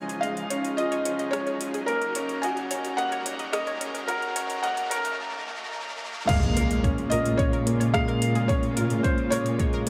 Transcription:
0.00 6.25 C#3 medium
0.00 1.85 F3 medium
0.00 0.23 G#3 medium
0.00 0.51 C#4 medium
0.00 6.25 D#4 medium
0.00 0.78 F4 medium
0.00 1.85 G#4 medium
0.00 0.24 G#5 loud
0.00 riser medium
0.09 closed hi-hat soft
0.21 0.39 G#3 medium
0.21 0.29 D#5 medium
0.21 0.79 F5 medium
0.21 closed hi-hat soft
0.37 closed hi-hat soft
0.50 0.77 C#4 medium
0.50 0.60 C#5 medium
0.50 closed hi-hat medium
0.65 closed hi-hat soft
0.77 0.94 F4 loud
0.77 1.35 D#5 medium
0.77 0.87 D#5 medium
0.77 closed hi-hat soft
0.92 0.96 C#5 medium
0.92 closed hi-hat soft
1.05 1.32 C#4 medium
1.05 closed hi-hat medium
1.19 1.23 D#5 medium
1.19 closed hi-hat soft
1.31 1.60 G#3 medium
1.31 1.70 C#5 medium
1.31 cross-stick medium
1.31 closed hi-hat soft
1.47 1.51 C#5 medium
1.47 closed hi-hat soft
1.61 1.87 C#4 medium
1.61 closed hi-hat medium
1.74 1.78 G#4 medium
1.74 closed hi-hat soft
1.86 6.25 F#3 medium
1.86 2.04 A#3 medium
1.86 2.44 A#4 medium
1.86 6.25 A#4 medium
1.86 1.98 A#4 medium
1.86 closed hi-hat soft
2.02 closed hi-hat soft
2.15 2.42 C#4 loud
2.15 2.22 C#5 medium
2.15 closed hi-hat medium
2.29 closed hi-hat soft
2.42 2.59 F#4 loud
2.42 2.50 D#5 medium
2.42 2.94 G#5 medium
2.42 closed hi-hat soft
2.57 closed hi-hat soft
2.71 2.97 C#4 medium
2.71 2.80 C#5 medium
2.71 closed hi-hat medium
2.85 closed hi-hat soft
2.97 3.25 A#3 medium
2.97 3.08 D#5 medium
2.97 3.55 F#5 loud
2.97 closed hi-hat soft
3.12 3.16 C#5 medium
3.12 closed hi-hat soft
3.26 3.52 C#4 medium
3.26 closed hi-hat medium
3.39 3.43 D#5 medium
3.39 closed hi-hat soft
3.52 3.69 A#3 medium
3.52 3.92 D#5 medium
3.52 cross-stick medium
3.52 closed hi-hat soft
3.67 3.71 C#5 medium
3.67 closed hi-hat soft
3.81 4.07 C#4 medium
3.81 closed hi-hat medium
3.94 3.98 A#4 medium
3.94 closed hi-hat soft
4.07 4.24 F#4 loud
4.07 4.65 A#4 medium
4.07 4.18 A#4 medium
4.07 closed hi-hat soft
4.22 closed hi-hat soft
4.36 4.62 C#4 loud
4.36 4.42 C#5 medium
4.36 closed hi-hat medium
4.50 closed hi-hat soft
4.63 4.90 A#3 medium
4.63 4.70 D#5 medium
4.63 4.92 F#5 medium
4.63 closed hi-hat soft
4.77 closed hi-hat soft
4.90 5.17 C#4 medium
4.90 5.16 A#4 medium
4.90 5.00 C#5 medium
4.90 closed hi-hat medium
5.05 closed hi-hat soft
6.27 9.89 A#2 medium
6.27 9.89 C#3 medium
6.27 6.55 G#3 loud
6.27 9.89 G#3 medium
6.27 9.89 A#3 medium
6.27 9.89 F4 medium
6.27 6.38 G#4 medium
6.27 6.79 F5 loud
6.27 kick loud
6.27 closed hi-hat soft
6.27 crash loud
6.27 impact medium
6.43 closed hi-hat soft
6.56 6.72 A#3 medium
6.56 6.63 A#4 medium
6.56 closed hi-hat medium
6.71 closed hi-hat soft
6.84 7.00 C#4 medium
6.84 6.90 C#5 medium
6.84 kick loud
6.84 closed hi-hat soft
6.98 closed hi-hat soft
7.10 7.38 F4 medium
7.10 7.21 A#4 medium
7.10 7.39 D#5 loud
7.10 closed hi-hat medium
7.26 closed hi-hat soft
7.37 7.65 C#4 medium
7.37 7.95 C#5 loud
7.37 7.48 C#5 medium
7.37 kick loud
7.37 closed hi-hat soft
7.53 7.57 A#4 medium
7.53 closed hi-hat soft
7.66 7.93 A#3 medium
7.66 closed hi-hat medium
7.80 7.84 C#5 medium
7.80 closed hi-hat soft
7.94 8.20 G#3 loud
7.94 8.51 F5 loud
7.94 kick loud
7.94 cross-stick medium
7.94 closed hi-hat soft
8.08 8.12 A#4 medium
8.08 closed hi-hat soft
8.21 8.37 A#3 medium
8.21 closed hi-hat medium
8.35 8.39 G#4 medium
8.35 closed hi-hat soft
8.48 8.65 C#4 loud
8.48 8.58 G#4 medium
8.48 9.05 C#5 loud
8.48 kick loud
8.48 closed hi-hat soft
8.63 closed hi-hat soft
8.76 9.03 F4 loud
8.76 8.83 A#4 medium
8.76 closed hi-hat medium
8.90 closed hi-hat soft
9.03 9.30 C#4 medium
9.03 9.32 C5 medium
9.03 9.10 C#5 medium
9.03 kick loud
9.03 closed hi-hat soft
9.18 closed hi-hat soft
9.30 9.58 A#3 medium
9.30 9.41 A#4 medium
9.30 9.89 C#5 loud
9.30 closed hi-hat medium
9.46 closed hi-hat soft
9.59 9.85 G#3 loud
9.59 9.69 C#5 medium
9.59 kick loud
9.59 closed hi-hat soft
9.73 9.77 A#4 loud
9.73 closed hi-hat soft

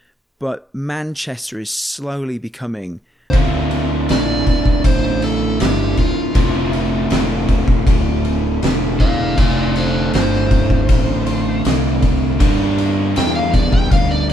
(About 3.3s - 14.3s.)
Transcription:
3.33 6.34 D2 medium
3.33 4.07 D2 medium
3.33 6.33 A2 medium
3.33 6.35 D3 medium
3.33 6.36 A3 medium
3.33 6.36 C4 loud
3.33 6.36 F4 medium
3.33 kick loud
3.33 ride medium
3.71 ride medium
4.09 4.45 A#1 medium
4.09 4.83 D5 medium
4.09 snare loud
4.09 ride medium
4.47 muted fingered electric bass stroke soft
4.47 kick medium
4.47 ride medium
4.66 kick medium
4.84 5.58 A1 medium
4.84 5.22 C5 medium
4.84 kick loud
4.84 ride loud
5.22 5.60 A4 medium
5.22 ride medium
5.60 5.95 G1 medium
5.60 5.97 G4 medium
5.60 snare loud
5.60 ride loud
5.97 6.72 F4 medium
5.97 muted fingered electric bass stroke soft
5.97 kick medium
5.97 ride medium
6.34 7.09 F1 medium
6.34 9.35 D2 medium
6.34 9.35 A2 medium
6.34 9.35 D3 medium
6.34 9.36 A3 medium
6.34 9.36 C4 medium
6.34 9.39 F4 medium
6.34 kick loud
6.34 ride medium
6.73 ride medium
7.10 7.84 E1 medium
7.10 snare loud
7.10 ride medium
7.48 kick medium
7.48 ride medium
7.68 kick medium
7.87 8.60 D1 medium
7.87 kick loud
7.87 ride medium
8.25 ride medium
8.63 9.36 E1 medium
8.63 snare loud
8.63 ride medium
9.00 9.37 D5 medium
9.00 9.37 F5 medium
9.00 kick medium
9.00 ride medium
9.37 10.11 F1 medium
9.37 12.37 D2 medium
9.37 12.38 A2 medium
9.37 12.38 D3 medium
9.37 12.38 A3 medium
9.37 12.38 C4 medium
9.37 9.73 F4 medium
9.37 12.40 F4 medium
9.37 9.75 D5 medium
9.37 kick loud
9.37 ride medium
9.76 10.11 A4 medium
9.76 10.13 C5 medium
9.76 ride medium
10.13 10.87 G1 medium
10.13 11.61 C5 loud
10.13 snare loud
10.13 ride medium
10.34 snare soft
10.51 kick medium
10.51 ride medium
10.70 kick medium
10.89 11.62 A1 medium
10.89 kick loud
10.89 ride loud
11.26 ride medium
11.65 12.39 C2 medium
11.65 snare loud
11.65 ride medium
12.02 kick medium
12.02 ride medium
12.39 14.33 G2 medium
12.39 13.14 G2 medium
12.39 14.33 D3 medium
12.39 14.33 G3 medium
12.39 14.33 A#3 medium
12.39 14.33 D4 medium
12.39 14.33 G4 medium
12.39 kick loud
12.39 ride loud
12.78 ride medium
13.16 13.90 E2 medium
13.16 13.35 G5 medium
13.16 snare loud
13.16 ride medium
13.35 13.53 F5 medium
13.54 13.72 D5 medium
13.54 kick medium
13.54 ride medium
13.73 13.91 G5 loud
13.73 kick medium
13.91 14.33 D2 medium
13.91 14.10 F5 medium
13.91 kick loud
13.91 ride medium
14.11 14.29 D5 medium
14.29 ride medium

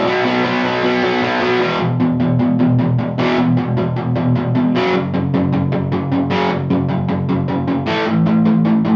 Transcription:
0.05 0.23 B2 loud
0.05 0.24 F#3 loud
0.05 0.25 B3 loud
0.24 0.43 B2 medium
0.24 0.44 F#3 medium
0.24 0.44 B3 loud
0.44 0.63 B2 loud
0.44 0.63 F#3 loud
0.44 0.64 B3 loud
0.64 0.82 B2 medium
0.64 0.82 F#3 medium
0.64 0.83 B3 loud
0.83 1.01 B2 medium
0.83 1.02 F#3 medium
0.83 1.03 B3 loud
1.03 1.20 B2 medium
1.03 1.22 F#3 medium
1.03 1.22 B3 medium
1.22 1.39 B2 medium
1.22 1.40 F#3 loud
1.22 1.41 B3 medium
1.40 1.60 B2 medium
1.40 1.60 F#3 medium
1.40 1.60 B3 medium
1.61 1.79 E2 loud
1.61 1.80 B2 loud
1.61 1.80 E3 medium
1.81 1.98 E2 medium
1.81 1.99 B2 medium
2.00 2.18 E2 medium
2.00 2.18 B2 medium
2.20 2.38 E2 medium
2.20 2.38 B2 medium
2.39 2.57 E2 medium
2.39 2.57 B2 medium
2.59 2.77 E2 medium
2.59 2.77 B2 medium
2.79 2.96 E2 medium
2.79 2.97 B2 medium
2.99 3.16 E2 medium
2.99 3.16 B2 medium
3.18 3.36 E2 loud
3.18 3.37 B2 loud
3.18 3.37 E3 loud
3.38 3.55 E2 medium
3.38 3.56 B2 medium
3.57 3.74 E2 medium
3.57 3.75 B2 loud
3.77 3.94 E2 medium
3.77 3.95 B2 medium
3.96 4.14 E2 medium
3.96 4.14 B2 medium
4.16 4.33 E2 medium
4.16 4.33 B2 medium
4.35 4.53 E2 medium
4.35 4.53 B2 medium
4.55 4.72 E2 medium
4.55 4.73 B2 medium
4.75 4.92 F#2 loud
4.75 4.93 C#3 loud
4.75 4.94 F#3 loud
4.94 5.11 F#2 medium
4.94 5.12 C#3 medium
5.14 5.31 F#2 medium
5.14 5.31 C#3 medium
5.34 5.51 F#2 medium
5.34 5.51 C#3 loud
5.53 5.70 F#2 medium
5.53 5.70 C#3 medium
5.72 5.89 F#2 medium
5.72 5.90 C#3 medium
5.92 6.09 F#2 medium
5.92 6.09 C#3 medium
6.12 6.29 F#2 medium
6.12 6.29 C#3 medium
6.30 6.49 F#2 medium
6.30 6.49 C#3 loud
6.30 6.49 F#3 loud
6.50 6.67 F#2 medium
6.50 6.68 C#3 medium
6.70 6.87 F#2 medium
6.70 6.88 C#3 medium
6.89 7.06 F#2 medium
6.89 7.07 C#3 medium
7.09 7.26 F#2 medium
7.09 7.26 C#3 medium
7.29 7.46 F#2 medium
7.29 7.46 C#3 medium
7.48 7.66 F#2 medium
7.48 7.66 C#3 medium
7.68 7.85 F#2 medium
7.68 7.85 C#3 medium
7.86 8.05 A2 loud
7.86 8.05 E3 loud
7.86 8.06 A3 loud
8.06 8.24 A2 medium
8.06 8.24 E3 medium
8.26 8.43 A2 medium
8.26 8.44 E3 medium
8.45 8.63 A2 medium
8.45 8.63 E3 medium
8.65 8.83 A2 medium
8.65 8.83 E3 medium
8.85 8.95 A2 medium
8.85 8.95 E3 medium

